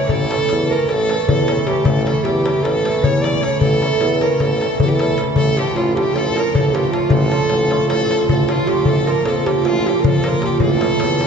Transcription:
Already playing: E3 C#5
0.01 darbuka tek
0.08 A1 A4, darbuka dum
0.30 E3 A3 C#4 E4, darbuka tek
0.40 darbuka tek
0.49 E2, darbuka tek
0.70 E3 A3 C#4 E4 A#4
0.87 A1 A4, darbuka tek
0.99 darbuka tek
1.09 E3 A3 C#4 E4, darbuka tek
1.19 darbuka tek
1.27 E2 A4, darbuka dum
1.38 darbuka tek
1.48 E3 A3 C#4 E4, darbuka tek
1.67 E3 A3 C#4 E4 G4, darbuka tek
1.76 darbuka tek
1.84 A1 A4, darbuka dum
2.04 E3 A3 C#4 E4 A4, darbuka tek
2.16 darbuka tek
2.24 E2 G4, darbuka tek
2.46 E3 A3 C#4 E4, darbuka tek
2.63 A1 A4, darbuka tek
2.75 darbuka tek
2.85 E3 A3 C#4 E4, darbuka tek
2.95 darbuka tek
3.03 E2 C#5, darbuka dum
3.15 darbuka tek
3.22 E3 A3 C#4 E4 D5, darbuka tek
3.41 E3 A3 C#4 E4 C#5, darbuka tek
3.52 darbuka tek
3.60 A1 A4, darbuka dum
3.72 darbuka tek
3.80 E3 A3 C#4 E4, darbuka tek
4.00 E2, darbuka tek
4.11 darbuka tek
4.20 E3 A3 C#4 E4 A#4, darbuka tek
4.39 A1 A4, darbuka tek, darbuka dum
4.61 E3 A3 C#4 E4, darbuka tek
4.71 darbuka tek
4.79 E2 A4, darbuka dum
4.85 G4, darbuka tek
4.92 A4
4.99 E3 A3 C#4 E4, darbuka tek
5.09 darbuka tek
5.18 E3 A3 C#4 E4, darbuka tek
5.27 darbuka tek
5.36 A1 A4, darbuka dum
5.56 F3 A3 D4 F4 G4, darbuka tek
5.67 darbuka tek
5.74 A1 F4, darbuka tek
5.94 F3 A3 D4 F4 G4, darbuka tek
6.00 G4
6.14 A1 A4, darbuka tek
6.26 darbuka tek
6.35 F3 A3 D4 F4 A#4, darbuka tek
6.46 darbuka tek
6.54 A1 A4, darbuka dum
6.65 darbuka tek
6.74 F3 A3 D4 F4 G4, darbuka tek
6.91 F3 A3 D4 F4, darbuka tek
7.02 darbuka tek
7.09 A1 A4, darbuka dum
7.31 F3 A3 D4 F4, darbuka tek
7.41 darbuka tek
7.50 A1, darbuka tek
7.70 F3 A3 D4 F4, darbuka tek
7.89 A1 A4, darbuka tek
8.01 darbuka tek
8.10 F3 A3 D4 F4, darbuka tek
8.20 darbuka tek
8.29 A1 A4, darbuka dum
8.39 darbuka tek
8.48 F3 A3 D4 F4, darbuka tek
8.67 F3 A3 D4 F4 G4, darbuka tek
8.77 darbuka tek
8.85 A1 A4, darbuka dum
9.06 F3 A#3 D4 F4 A#4, darbuka tek
9.17 darbuka tek
9.24 F2 A4, darbuka tek
9.45 F3 A#3 D4 F4 G4, darbuka tek
9.50 G4
9.65 A1 F4, darbuka tek
9.75 darbuka tek
9.85 F3 A#3 D4 F4 G4, darbuka tek
9.96 darbuka tek
10.01 A#4, darbuka dum
10.05 F2 A4
10.15 darbuka tek
10.24 F3 A#3 D4 F4 A#4, darbuka tek
10.28 A#4
10.42 F3 A#3 D4 F4 G4, darbuka tek
10.51 darbuka tek
10.60 A1 A4, darbuka dum
10.71 darbuka tek
10.81 E3 A3 C#4 E4, darbuka tek
10.91 darbuka tek
11.00 E2, darbuka tek
11.20 E3 A3 C#4 E4, darbuka tek

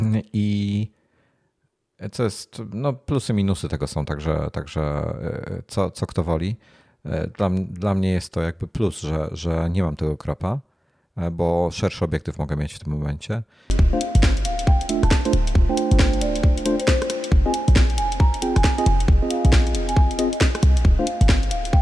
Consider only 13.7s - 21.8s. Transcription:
13.71 closed hi-hat
13.79 D1, kick
13.93 A3 D4 F4 C5 F5
14.01 closed hi-hat
14.15 G1, closed hi-hat
14.23 kick, snare
14.37 closed hi-hat
14.45 D1 F5, closed hi-hat
14.59 closed hi-hat
14.67 G5, kick
14.81 closed hi-hat
14.89 A3 D4 F4 E5, closed hi-hat
15.03 D1 A5, cross-stick, closed hi-hat
15.11 kick, snare
15.25 A3 D4 F4 C5, closed hi-hat
15.33 D1, closed hi-hat
15.47 closed hi-hat
15.55 D1, kick
15.69 A3 D4 F4 C5 G5
15.77 G5, closed hi-hat
15.91 G1, closed hi-hat
15.99 kick, snare
16.13 closed hi-hat
16.21 D1 D5, closed hi-hat
16.36 closed hi-hat
16.43 kick
16.58 closed hi-hat
16.66 A3 D4 F4 C5, closed hi-hat
16.79 C5, closed hi-hat
16.87 C5, kick, snare
17.02 cross-stick, closed hi-hat
17.10 cross-stick, closed hi-hat
17.24 closed hi-hat
17.32 F1, kick
17.46 C4 F4 G#4 D#5 G#5
17.54 closed hi-hat
17.68 A#1, closed hi-hat
17.76 kick, snare
17.90 closed hi-hat
17.98 F1 G#5, closed hi-hat
18.12 closed hi-hat
18.20 A#5, kick
18.34 closed hi-hat
18.42 C4 F4 G#4 G5, closed hi-hat
18.56 F1 G#5, cross-stick, closed hi-hat
18.64 kick, snare
18.78 C4 F4 G#4 D#5 G#5, closed hi-hat
18.86 F1, closed hi-hat
19.00 closed hi-hat
19.08 F1, kick
19.22 C4 F4 G#4 D#5
19.30 F5, closed hi-hat
19.45 A#1, closed hi-hat
19.52 kick, snare
19.67 closed hi-hat
19.75 F1, closed hi-hat
19.89 G#5, closed hi-hat
19.97 G#5, kick
20.11 closed hi-hat
20.18 C4 F4 G#4 D#5, closed hi-hat
20.32 D#5, closed hi-hat
20.41 kick, snare
20.55 cross-stick, closed hi-hat
20.63 C2, cross-stick, closed hi-hat
20.77 A#1, closed hi-hat
20.85 D1, kick
20.99 A3 D4 F4 C5 F5
21.07 closed hi-hat
21.21 G1, closed hi-hat
21.29 kick, snare
21.43 closed hi-hat
21.51 D1 F5, closed hi-hat
21.65 closed hi-hat
21.73 G5, kick

